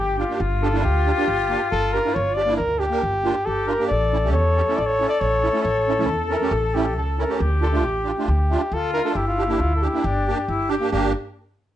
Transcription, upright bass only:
Already playing: G1
0.40 G1
0.84 D2
1.28 G1
1.72 G1
2.16 G1
2.60 D2
3.03 G1
3.47 G1
3.91 A1
4.35 E2
4.78 A1
5.21 A1
5.65 A1
6.08 E2
6.51 A1
6.96 C#2
7.40 D2
7.84 A1
8.28 D2
8.72 D2
9.15 G1
9.59 D2
10.04 G1
10.48 G1
10.92 G1

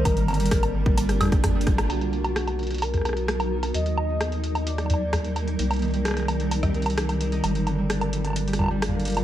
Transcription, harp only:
Already playing: D#3 D#4 G4
0.05 G3
0.17 G3
0.28 D3
0.40 G3
0.51 D4
0.74 G3
0.86 D4
1.09 G4
1.21 G3
1.32 G4
1.44 D4
1.55 G3
1.67 G3
1.78 D4
5.59 G3
5.71 G3
5.82 D#3
5.94 G3
6.05 D#4
6.28 G3
6.40 D4
6.63 G4
6.75 D#3
6.98 G3
7.09 G4
7.21 D#3
7.32 D#4
7.44 G3
7.55 G3
7.67 D3
7.78 G3
7.90 D4
8.13 G3
8.25 D4
8.48 G4
8.59 G3
8.71 G3
8.82 A#3
8.94 D3
9.05 G3
9.17 G2

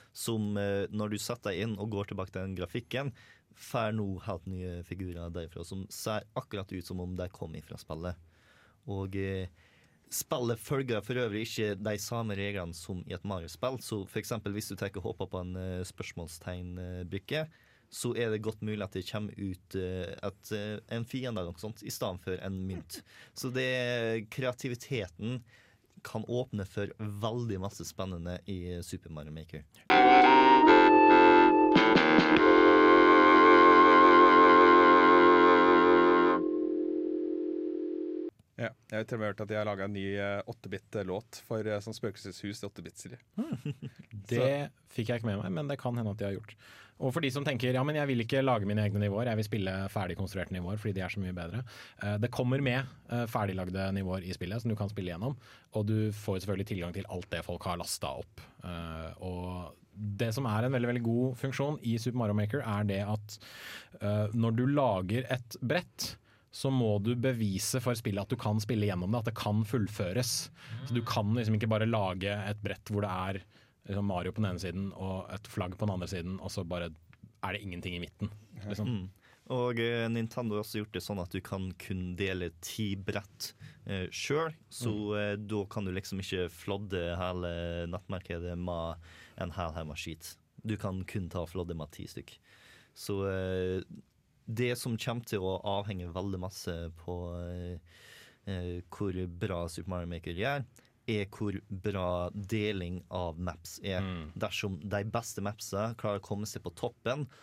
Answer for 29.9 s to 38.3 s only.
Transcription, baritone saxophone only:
Already playing: C3
30.23 C3
30.66 F2
30.90 F2
31.09 F2
31.75 A2
31.95 D#2
32.37 F2

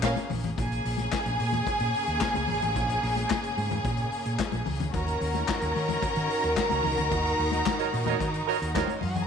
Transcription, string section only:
Already playing: C#3 A#3 G#4
0.57 C#3 A#3 G#4
4.95 D#3 C#4 F#4
7.12 D#4

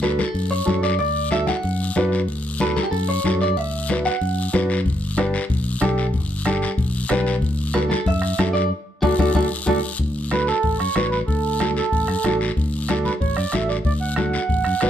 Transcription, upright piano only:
0.02 D4 F#4 A4
0.66 D4 F#4 A4
1.31 D4 F#4 A4
1.96 D4 F#4 B4
2.60 D4 F#4 A4
3.25 D4 F#4 A4
3.89 D4 F#4 B4
4.53 D4 F#4 B4
5.17 D4 G4 B4
5.81 D4 G4 A4
6.45 D4 G4 A4
7.10 D4 G4 B4
7.74 D4 F#4 A4
8.38 D4 F#4 A4
9.03 D4 F#4 A4
9.19 D4 F#4 A4
9.36 D4 F#4 A4
9.68 D4 F#4 A4
10.31 D4 F#4 A4
10.96 D4 F#4 B4
11.60 D4 F#4 A4
12.25 D4 F#4 A4
12.89 D4 F#4 A4
13.53 D4 F#4 A4
14.17 D4 F#4 A4
14.82 D4 F#4 B4

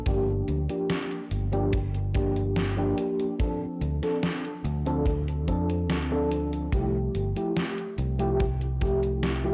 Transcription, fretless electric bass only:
0.06 G1
0.48 D2
1.31 G1
3.81 D2
4.64 D2
5.48 F2
5.89 D2
6.72 C2
7.15 G1
7.98 C2

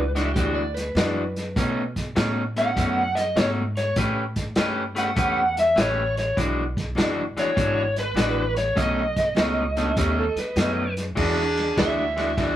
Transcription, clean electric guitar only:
0.15 E3 G#3 D4 F#4
0.36 E3 G#3 D4 F#4
0.97 E3 G#3 D4 F#4
1.56 B2 A3 C#4 D#4
2.16 B2 A3 C#4 D#4
2.56 B2 A3 C#4 D#4
2.76 B2 A3 C#4 D#4
3.36 B2 A3 C#4 D#4
3.97 A3 C#4 G4 B4
4.56 A3 C#4 G4 B4
4.95 A3 C#4 G4 B4
5.16 A3 C#4 G4 B4
5.76 A3 C#4 G4 B4
6.37 E3 G#3 D4 F#4
6.96 E3 G#3 D4 F#4
7.37 E3 G#3 D4 F#4
7.56 E3 G#3 D4 F#4
8.16 E3 G#3 D4 F#4
8.76 B2 A3 C#4 D#4
9.36 B2 A3 C#4 D#4
9.77 B2 A3 C#4 D#4
9.97 B2 A3 C#4 D#4
10.58 B2 A3 C#4 D#4
11.15 E3 G#3 D4 F#4
11.76 E3 G#3 D4 F#4
12.16 E3 G#3 D4 F#4
12.37 E3 G#3 D4 F#4

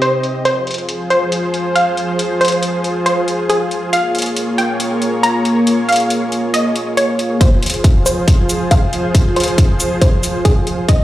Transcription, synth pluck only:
0.02 C5
0.45 C5
1.10 C5
1.76 F5
2.41 C5
3.06 C5
3.50 G#4
3.93 F5
4.58 G5
5.23 A#5
5.89 F5
6.54 D#5
6.97 C#5
7.41 C5
8.06 C5
8.71 F5
9.36 C5
10.02 C5
10.45 G#4
10.88 D#5

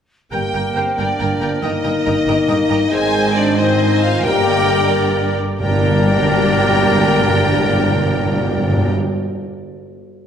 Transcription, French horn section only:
0.31 G4
0.76 C4
0.97 D4
1.63 D#4
2.91 G#4
3.34 D4
3.56 D#4
4.02 F4
4.24 G4
5.61 G4

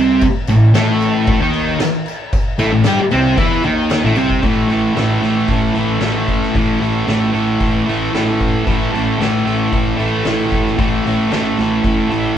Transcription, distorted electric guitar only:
Already playing: C3 C4
0.49 A2
0.74 A2 A3
1.41 D#3 D#4
1.80 muted distorted electric guitar stroke
2.59 A2 A3
2.72 A2
2.86 G3 G4
3.00 muted distorted electric guitar stroke
3.11 C3 C4
3.37 E3 E4
3.64 D#3 D#4
4.04 A2 A3
4.17 C3 C4
4.43 A2 E3 A3
4.70 E3 A3
4.95 A2 E3 A3
5.22 E3 A3
5.75 E3 A3
6.01 A2 E3 A3
6.55 A2 E3 A3
6.80 E3 A3
7.07 A2 E3 A3
7.33 E3 A3
7.86 E3 A3
8.12 A2 E3 A3
8.65 A2 E3 A3
8.92 E3 A3
9.18 A2 E3 A3
9.45 E3 A3
9.97 E3 A3
10.24 A2 E3 A3
10.77 A2 E3 A3
11.05 E3 A3
11.31 A2 E3 A3
11.58 E3 A3
12.10 E3 A3

